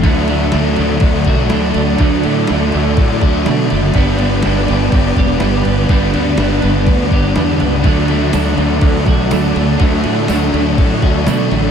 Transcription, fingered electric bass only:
X:1
M:4/4
L:1/8
Q:1/4=123
K:D
V:1 name="Fingered electric bass" clef=bass
D,,2 D,, D,, D,, B,,, D,, D,, | D,, A,, D,, D,, A,, D,, B,, F,,, | G,,,2 G,,, G,,, G,,, E,,, G,,, G,,, | G,,, D,, G,,, G,,, D,, G,,, E,, C,, |
D,,2 D,, D,, D,, B,,, D,, D,, | D,, A,, D,, D,, A,, D,, B,, A,,, |]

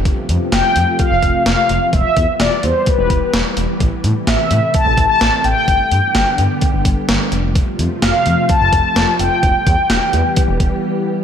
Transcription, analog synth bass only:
X:1
M:4/4
L:1/16
Q:1/4=128
K:Flyd
V:1 name="Analog synth bass" clef=bass
z2 F,, z F,,, z F,, z2 F,,, F,,, z F,,, z F,,, z | E,,, z E,, z E,,, z E,, z2 E,,, E,,, z E,,, z E,,, z | A,,, z A,, z A,,, z A,, z2 A,,, A,,, z A,,, z A,,, z | G,,, z G,, z G,,, z G,, z2 G,,, G,,, z G,,, z F,,,2- |
F,,, z F,, z F,,, z F,, z2 F,,, F,,, z F,,, z F,,, z | E,,, z E,, z E,,, z E,, z2 E,,, E,,, z4 z |]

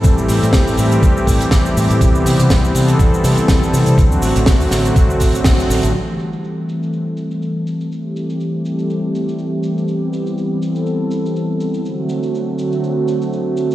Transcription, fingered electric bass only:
X:1
M:4/4
L:1/16
Q:"Swing 16ths" 1/4=122
K:Ador
V:1 name="Fingered electric bass" clef=bass
A,,, z A,, A,, A,,, z A,, z A,,, z A,, z A,,, z A,, A,, | C,, z C, C, C,, z C, z C,, z C, z C,, z C, C, | D,, z A,,, A,,, D,, z A,,, z D,, z A,,, z D,, z A,,, A,,, | z16 |
z16 | z16 | z16 |]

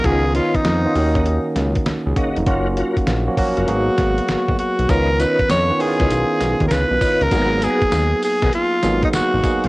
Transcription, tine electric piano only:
X:1
M:4/4
L:1/16
Q:"Swing 16ths" 1/4=99
K:G#dor
V:1 name="Tine electric piano"
z12 z G [A,F] [F,D]- | [F,D] z12 z3 | z16 | z16 |]
V:2 name="Tine electric piano"
[D,B,CE]4- [D,B,CE] [D,B,CE] [D,A,CF]6- [D,A,CF] z3 | [A,CEF]4- [A,CEF] [E,A,CF] [F,A,CF]2 [F,A,B,G]6- [F,A,B,G] z | [D,B,CE]4- [D,B,CE] [D,B,CE] [D,B,C=E^E]6- [D,B,C=E^E] z3 | [F,A,B,DG]6- [F,A,B,DG] z3 [F,A,B,DG]4 [F,A,B,DG]2 |]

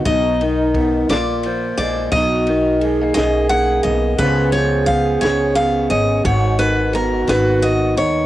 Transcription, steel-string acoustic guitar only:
X:1
M:6/8
L:1/8
Q:3/8=58
K:Cblyd
V:1 name="Steel-string acoustic guitar"
^d3 =d2 d | ^d3 d ^f d | c d f d f e | d c B c e d |]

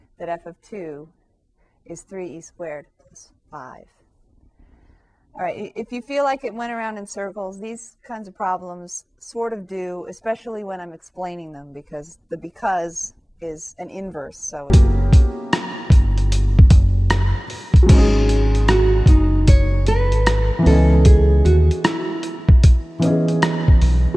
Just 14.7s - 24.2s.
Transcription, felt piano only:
X:1
M:4/4
L:1/8
Q:"Swing 16ths" 1/4=76
K:C#m
V:1 name="Felt piano"
[F,^A,CE=G]6- [F,A,CEG] z | [F,G,CDG]6- [F,G,CDG] [E,B,Cdg]- | [E,B,Cdg]4- [E,B,Cdg] [E,B,CGd]3 |]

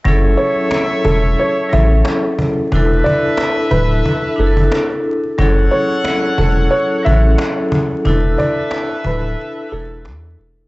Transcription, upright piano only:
X:1
M:4/4
L:1/16
Q:"Swing 16ths" 1/4=90
K:F#m
V:1 name="Upright piano"
z2 c2 z2 A z c2 e2 z4 | z2 d2 z2 B z3 A3 z3 | z2 c2 z2 A z c2 e2 z4 | z2 d2 z2 B z3 A3 z3 |]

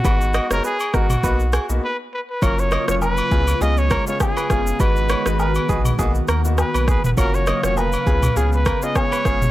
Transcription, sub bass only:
X:1
M:4/4
L:1/16
Q:"Swing 16ths" 1/4=101
K:F#
V:1 name="Sub bass" clef=bass
G,,,3 F,,, z2 G,,,2 B,,,3 B,,, z4 | F,,,3 E,,,3 C,,2 C,,3 z3 F,,,2 | G,,,3 G,,,3 A,,,2 B,,,2 D,,3 B,,,2 E,,, | F,,,3 E,,,3 C,,2 C,,3 z3 F,,,2 |]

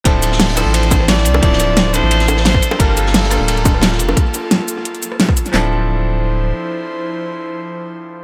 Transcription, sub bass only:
X:1
M:4/4
L:1/16
Q:1/4=175
K:Dm
V:1 name="Sub bass" clef=bass
D,,,6- D,,, A,,,6- A,,, C,,2 | D,,,6- D,,, A,,,6- A,,, z2 | G,,,6- G,,, D,,,6- D,,, F,,,2 | z16 |
D,,,12 z4 | z16 |]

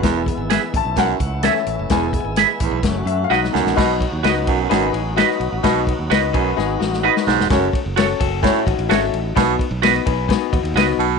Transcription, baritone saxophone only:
X:1
M:4/4
L:1/8
Q:1/4=129
K:Bmix
V:1 name="Baritone saxophone" clef=bass
E,, z3 F,, z3 | E,, z2 E,, z3 F,, | B,, z2 F,, F,, z3 | B,, z2 F,, z3 G,, |
F,, z3 A,, z3 | B,, z6 B,, |]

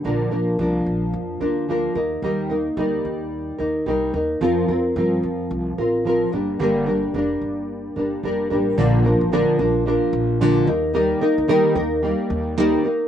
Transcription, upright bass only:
X:1
M:4/4
L:1/16
Q:"Swing 16ths" 1/4=110
K:Bb
V:1 name="Upright bass" clef=bass
B,,,2 B,,,2 C,,2 B,,,2 F,,2 D,,4 E,,2 | E,,4 D,,2 E,,4 E,,2 C,,2 E,,2 | F,,2 F,,2 G,,2 F,,2 C,,2 A,,,4 G,,,2 | G,,,4 F,,,2 G,,,4 G,,,2 F,,,2 A,,,2 |
B,,,3 A,,,2 z B,,,3 z B,,,4 E,,2- | E,,2 z D,,2 z E,,3 z E,,4 z2 |]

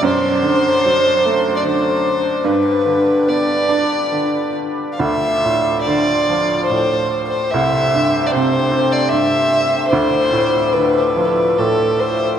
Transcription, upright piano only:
X:1
M:3/4
L:1/8
Q:1/4=73
K:Ddor
V:1 name="Upright piano" clef=bass
^F,, D, ^F, A, D,2 | G,, D, B, D D,2 | D,, A,, D, F, A,,2 | C,, G,, C, C G,,2 |
D,, A,, D, F, A,,2 |]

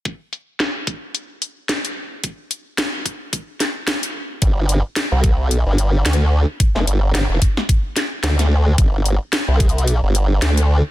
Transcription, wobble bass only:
X:1
M:4/4
L:1/16
Q:"Swing 16ths" 1/4=110
K:Cmix
V:1 name="Wobble bass" clef=bass
z16 | z16 | G,,,3 z2 C,,4 G,,,3 D,,3 z | z F,,, G,,,2 G,,, F,,, z6 D,,4 |
G,,,3 z2 C,,4 G,,,3 D,,3 z |]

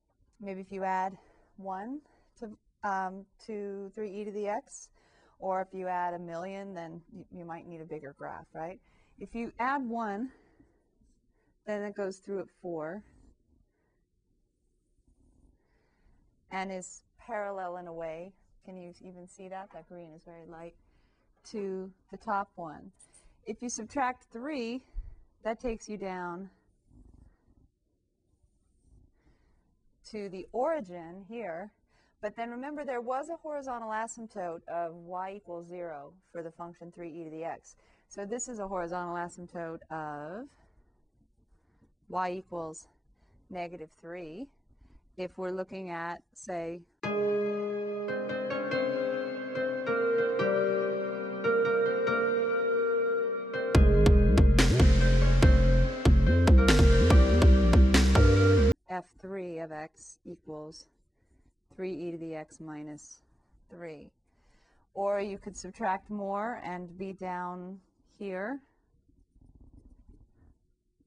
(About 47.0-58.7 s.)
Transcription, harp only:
X:1
M:4/4
L:1/16
Q:1/4=143
K:Fm
V:1 name="Harp"
[A,A]8- [A,A]2 [Cc]2 [Cc]2 [Dd]2 | [Cc]8 [Cc]3 [B,B]3 [Cc]2 | [G,G]8- [G,G]2 [B,B]2 [B,B]2 [Cc]2 | [B,B]12- [B,B]2 [Cc]2 |
[A,A]8- [A,A]2 [Cc]2 [Cc]2 [Dd]2 | [Cc]8 [Cc]3 [B,B]3 [Cc]2 | [G,G]8- [G,G]2 [B,B]2 [B,B]2 [Cc]2 |]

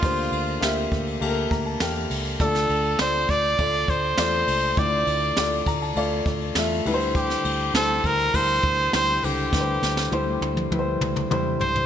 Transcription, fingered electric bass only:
X:1
M:4/4
L:1/8
Q:1/4=101
K:Dm
V:1 name="Fingered electric bass" clef=bass
D,, D,, D,, D,, D,, D,, E,, ^C,, | D,, D,, D,, D,, D,, D,, E,, ^C,, | D,, D,, D,, D,, D,, D,, E,, D,,- | D,, D,, D,, D,, D,, D,, D,, ^C,, |
D,, D,, D,, D,, D,, D,, E,, ^C,, |]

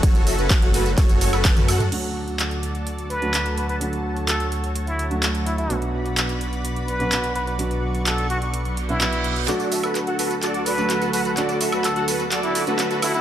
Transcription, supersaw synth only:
X:1
M:4/4
L:1/16
Q:1/4=127
K:Dlyd
V:1 name="Supersaw synth"
[FAc]2 [FAe] [FAB] z [FAf] [FAB] z [FAc]2 [FAc] [FAB]2 [FAB] [FAf]2 | z16 | z16 | z16 |
z16 | [FAd]2 [FAe] [FAB] z [FAf] [FAB] z [FAd]2 [FAd] [FAB]2 [FAB] [FAf]2 | [FAd]2 [FAe] [FAB] z [FAf] [FAB] z [FAd]2 [FAd] [FAB]2 [FAB] [FAf]2 |]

